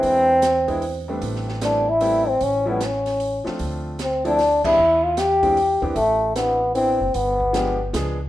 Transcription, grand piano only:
X:1
M:3/4
L:1/8
Q:"Swing" 1/4=152
K:Am
V:1 name="Grand piano"
[_A,CDEB]2 z [^G,B,CDE] z [=G,=A,B,CD]- | [G,A,B,CD]2 [G,A,B,CE] z [G,A,B,CE] z | z [F,G,A,^CE] z3 [F,A,=CDF]- | [F,A,CDF]2 z [F,A,CDE] z [E,_A,CDG] |
z3 [E,^G,^B,D=G] z [E,=B,^B,DG] | z2 [E,B,CDG] z [E,B,CDE] z | z2 [F,_A,B,DG] z [F,A,B,D_A] z |]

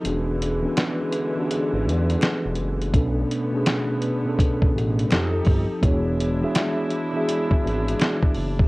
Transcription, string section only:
X:1
M:4/4
L:1/8
Q:"Swing 16ths" 1/4=83
K:Emix
V:1 name="String section"
[D,E,G,]8 | [D,A,B,]6 [=F,_E=GA]2 | [G,DE]8 |]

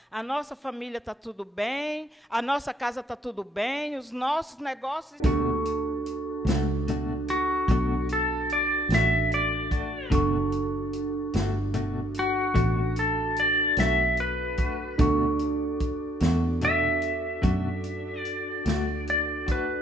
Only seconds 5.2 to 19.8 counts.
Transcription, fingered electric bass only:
X:1
M:12/8
L:1/8
Q:3/8=49
K:Bm
V:1 name="Fingered electric bass" clef=bass
D,,3 C,,3 B,,,3 A,,,3 | F,,,3 G,,,3 A,,,3 B,,,3 | D,,3 E,,3 F,,3 D,,3 |]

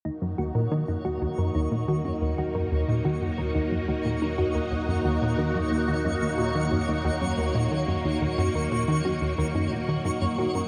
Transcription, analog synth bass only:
X:1
M:4/4
L:1/16
Q:1/4=90
K:Ebm
V:1 name="Analog synth bass" clef=bass
E,, G,, E,, B,, E, G,, E,, E,, G,, E,, B,, E, G,, E,, E,, G,, | E,, B,, E, G,, E,, E,, G,, E,, B,, E, G,, E,, E,, G,, E,, B,, | E, G,, E,, E,, G,, E,, B,, E, G,, E,, E,, G,, E,, B,, E, G,, | E,, E,, G,, E,, B,, E, G,, E,, E,, G,, B,, E, G,, G,, B,, G,, |]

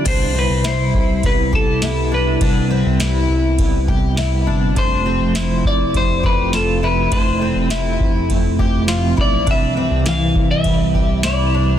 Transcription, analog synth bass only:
X:1
M:4/4
L:1/16
Q:1/4=102
K:C
V:1 name="Analog synth bass" clef=bass
C,,3 C,,3 C,,2 C,,8 | C,,3 C,,3 C,,8 G,,,2 | F,,,3 F,,,3 F,,,2 F,,,8 | F,,,3 F,,,3 F,,,8 B,,,2 |
C,,3 C,,3 C,,2 C,,8 |]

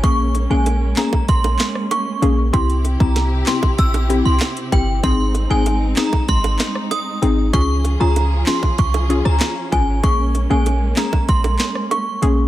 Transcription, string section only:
X:1
M:4/4
L:1/8
Q:1/4=96
K:Bbdor
V:1 name="String section"
[A,B,D]8 | [C,C=EG]8 | [A,E]8 | [F,DFA]8 |
[A,B,]8 |]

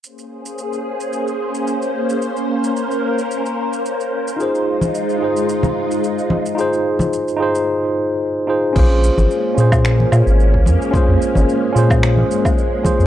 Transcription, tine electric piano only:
X:1
M:4/4
L:1/8
Q:"Swing 16ths" 1/4=110
K:Bbm
V:1 name="Tine electric piano"
z8 | z8 | [EFAc]3 [EFAc]4- [EFAc] | [EFAc]3 [EFAc]4 [EFAc] |
[DFAc]3 [DFAc]4- [DFAc] | [DFAc]3 [DFAc]4 [DFAc] |]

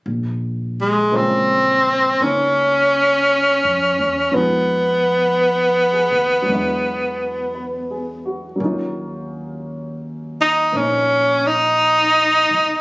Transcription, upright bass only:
X:1
M:4/4
L:1/8
Q:"Swing" 1/4=56
K:Bbm
V:1 name="Upright bass" clef=bass
B,,,4 D,,2- (3D,, F,, =E,, | F,,3 E,, =E,,4 | E,,4 B,,,3 _C,, |]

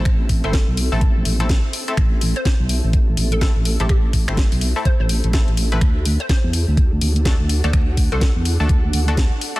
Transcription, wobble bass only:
X:1
M:4/4
L:1/16
Q:"Swing 16ths" 1/4=125
K:Ador
V:1 name="Wobble bass" clef=bass
A,,,3 G,,,2 B,,,2 A,,,3 A,,,3 z3 | A,,,3 z2 B,,,2 A,,,3 A,,,3 A,,,2 A,,, | A,,,3 G,,,2 B,,,2 z2 A,,,2 A,,,2 A,,,3 | D,,3 z2 E,,2 D,,3 D,,3 D,,2 D,, |
D,,3 C,,2 E,,2 D,,3 D,,3 z3 |]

